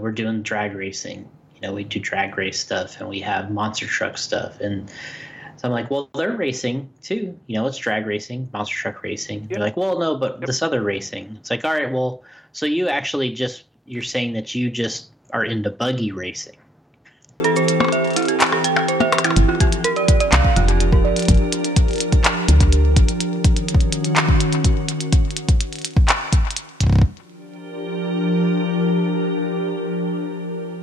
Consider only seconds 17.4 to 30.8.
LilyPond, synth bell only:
\new Staff \with { instrumentName = "Synth bell" } { \time 4/4 \key g \dorian \tempo 4 = 125 a'16 c''16 r16 c''16 e''16 r16 e'16 g'16 r16 a'16 g''16 r16 c''16 e''16 r16 e'16 | r16 f'16 g'16 r16 bes'16 d''16 r16 d''16 f''16 r16 f'16 g'16 r16 bes'16 d''16 r16 | r1 | r1 |
r1 | r1 | r1 | }